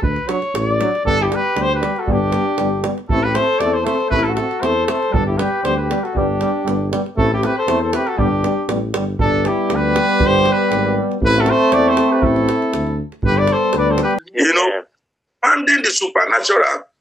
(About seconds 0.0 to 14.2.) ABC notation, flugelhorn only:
X:1
M:2/4
L:1/16
Q:"Swing 16ths" 1/4=118
K:D
V:1 name="Flugelhorn"
z8 | [K:G] D E G2 G G2 F | D6 z2 | E G A2 A A A2 |
E F F2 A2 A2 | D E G2 G G2 F | D6 z2 | E E G A2 A G F |
D4 z4 | D2 E2 G4 | G2 G4 z2 | E F A2 A A2 G |
E6 z2 | G B A2 B A G2 |]